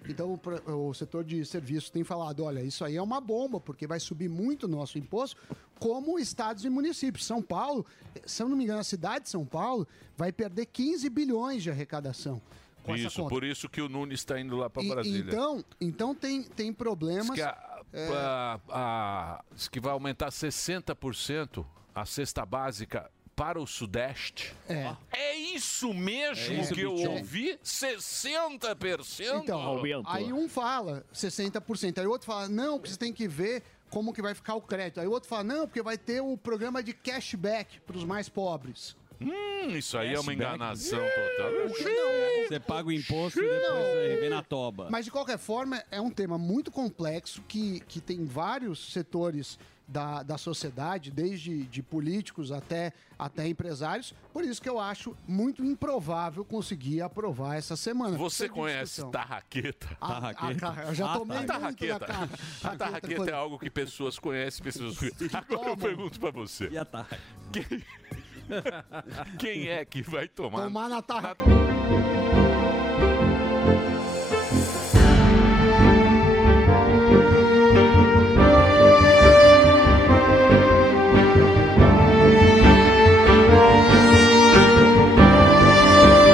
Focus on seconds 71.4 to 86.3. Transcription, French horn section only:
71.46 73.20 A#3 medium
73.19 74.06 A3 medium
74.94 76.62 A4 medium
76.66 78.37 A#4 loud
78.38 80.04 D5 loud
80.07 80.92 C5 medium
80.92 81.60 G4 medium
81.77 83.45 A4 loud
83.48 85.18 A#4 loud
85.18 86.34 D5 loud

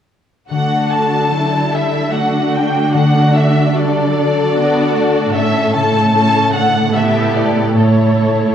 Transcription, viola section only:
0.50 1.28 A3 soft
0.50 1.28 D4 soft
1.31 1.72 F#3 soft
1.31 2.12 E4 soft
1.71 2.12 G3 soft
2.12 2.91 A3 soft
2.12 4.53 D4 soft
2.92 3.72 A3 soft
3.75 4.14 G3 soft
4.14 4.54 F#3 soft
4.54 4.94 B3 medium
4.54 5.33 D4 medium
4.94 5.34 A3 soft
5.35 6.91 A3 soft
5.35 6.14 C#4 soft
6.15 6.53 C#4 soft
6.54 6.94 D3 soft
6.95 7.75 B3 soft
6.95 7.75 E4 soft
7.75 8.55 A3 soft
7.75 8.55 E4 soft

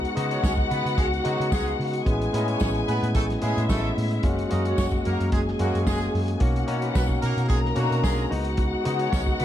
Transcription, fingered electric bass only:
0.17 0.38 C#3 loud
0.43 0.64 C#2 loud
0.71 0.82 C#3 loud
0.85 0.95 C#3 loud
0.98 1.19 C#2 loud
1.25 1.36 C#3 loud
1.40 1.49 C#3 loud
1.52 1.73 C#2 loud
1.79 2.00 C#3 medium
2.06 2.27 A1 medium
2.33 2.54 A2 loud
2.61 2.82 A1 loud
2.88 2.99 A2 loud
3.02 3.12 A2 loud
3.15 3.36 A1 loud
3.43 3.54 A2 medium
3.57 3.67 A2 loud
3.69 3.90 A1 loud
3.97 4.18 A2 loud
4.24 4.45 F#1 medium
4.52 4.73 F#2 loud
4.78 4.99 F#1 loud
5.06 5.17 F#2 loud
5.20 5.30 F#2 loud
5.33 5.54 F#1 loud
5.60 5.71 F#2 medium
5.74 5.84 F#2 loud
5.87 6.08 F#1 loud
6.14 6.35 F#2 loud
6.41 6.62 B1 loud
6.68 6.89 B2 medium
6.95 7.16 B1 loud
7.23 7.34 B2 loud
7.37 7.47 B2 loud
7.50 7.71 B1 loud
7.76 7.88 B2 loud
7.91 8.01 B2 loud
8.04 8.25 B1 medium
8.31 8.74 C#2 loud
8.86 9.07 C#3 loud
9.13 9.34 C#2 loud
9.40 9.44 C#3 loud

